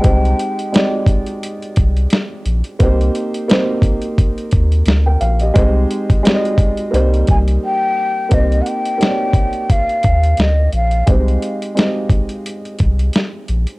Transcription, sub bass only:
X:1
M:4/4
L:1/16
Q:"Swing 16ths" 1/4=87
K:Cm
V:1 name="Sub bass" clef=bass
C,,2 z8 C,,2 z2 B,,, z | C,,2 z8 E,,2 D,,2 B,,,2 | C,,2 z6 C,,2 C,,2 z4 | C,,2 z8 E,,2 D,,2 B,,,2 |
C,,2 z8 C,,2 z2 B,,, z |]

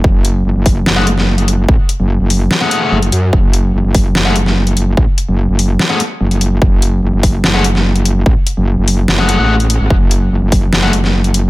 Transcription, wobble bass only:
X:1
M:4/4
L:1/16
Q:1/4=146
K:F#m
V:1 name="Wobble bass" clef=bass
F,,,4 F,,, F,,,3 F,,,8 | A,,, z2 F,,,2 F,,,3 z4 F,,,2 F,,2 | F,,,4 F,,, F,,,3 F,,,8 | A,,, z2 F,,,2 F,,,3 z4 F,,,4 |
F,,,4 F,,, F,,,3 F,,,8 | A,,, z2 F,,,2 F,,,3 F,,,3 A,,,4 G,,, | F,,,4 F,,, F,,,3 F,,,8 |]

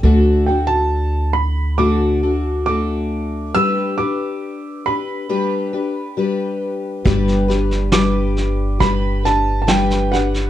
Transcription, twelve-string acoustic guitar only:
X:1
M:4/4
L:1/8
Q:1/4=68
K:G
V:1 name="Twelve-string acoustic guitar"
[D,A,DFA] [DFA]3 [D,A,DFA] [DFA] [A,DFA]2 | [G,DGB] [DGB]2 [DGB] [G,DGB] [DGB] [G,DGB]2 | [G,DGB] [DGB] [G,DGB]2 [G,DGB] [DGB] [G,DGB] [DGB] |]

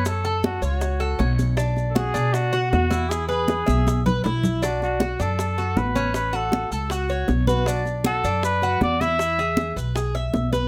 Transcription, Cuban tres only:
X:1
M:4/4
L:1/8
Q:1/4=158
K:Bdor
V:1 name="Cuban tres"
C A2 c2 A C2 | D2 F D2 F2 E- | E B2 e2 B E2 | D2 F D2 F2 C- |
C F2 A F c2 B | D2 F D2 F2 E- | E G2 B G e2 B |]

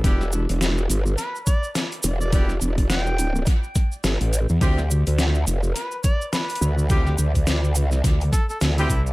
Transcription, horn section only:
X:1
M:4/4
L:1/16
Q:"Swing 16ths" 1/4=105
K:Ephr
V:1 name="Horn section"
[B,DEG] z12 z3 | [B,DEG] z12 z3 | [CEFG] z12 z3 | [CEFG] z12 [CEFG] z2 |]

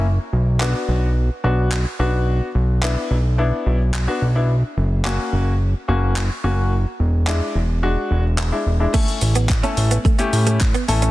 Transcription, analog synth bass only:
X:1
M:4/4
L:1/8
Q:1/4=108
K:Bm
V:1 name="Analog synth bass" clef=bass
F,,, B,,,2 B,,,2 B,,,2 B,,,- | B,,, B,,,2 B,,,2 B,,,2 B,,,- | B,,, F,,,2 F,,,2 F,,,2 F,,,- | F,,, E,,,2 E,,,2 E,,,2 E,,, |
[K:Amix] z A,,,2 A,,, z A,,2 A,,, |]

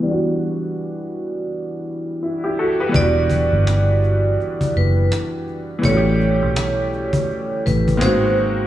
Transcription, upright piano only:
X:1
M:4/4
L:1/16
Q:"Swing 16ths" 1/4=83
K:Em
V:1 name="Upright piano"
z12 E [EG] [FA] [GB]- | [GB] z12 z3 | z16 |]
V:2 name="Upright piano"
[E,G,B,DF]16 | [E,G,B,DF]16 | [E,G,A,^CFG]12 [^D,^G,^A,^B,F]4 |]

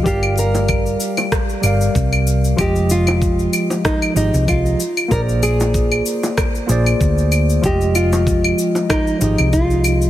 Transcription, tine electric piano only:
X:1
M:4/4
L:1/8
Q:"Swing 16ths" 1/4=95
K:Fdor
V:1 name="Tine electric piano"
[G,GBdf]4- [G,GBdf] [G,GBdf]3 | [F,A,FGe]4- [F,A,FGe] [F,FGAe]2 z | [B,FAcd]4- [B,FAcd] [B,FAcd]3 | [F,A,FGe]4- [F,A,FGe] [F,FGAe]3 |]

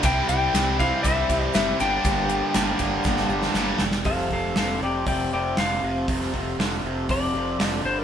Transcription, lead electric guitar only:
X:1
M:4/4
L:1/16
Q:1/4=119
K:Gdor
V:1 name="Lead electric guitar"
g2 g4 f2 e4 e2 g2- | g12- g2 z2 | [K:Fmix] [Af]2 [Af]2 [Af]2 [dg]2 [dg]2 [dg]2 f4 | z8 d6 c B |]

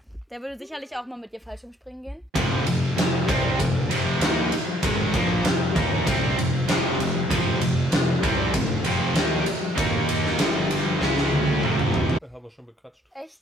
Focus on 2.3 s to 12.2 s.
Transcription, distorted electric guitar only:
X:1
M:4/4
L:1/8
Q:1/4=97
K:Fm
V:1 name="Distorted electric guitar" clef=bass
[F,,C,F,] [F,,C,] [F,,C,] [C,G,C] [F,,C,] [F,,C,F,] [E,B,E] z | [A,,E,A,] [B,,F,B,] [F,,C,] [E,B,E] [C,G,C] [F,,C,] [F,,C,F,] [F,,C,] | [F,,C,F,] [F,,C,] [F,,C,] [C,G,C] [F,,C,] [F,,C,F,] [E,B,E] z | [E,B,E]2 [G,,=D,G,]2 [_D,A,D]2 [F,,C,F,]2 |]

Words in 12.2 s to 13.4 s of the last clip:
Da haben wir schon bequatscht. Echt?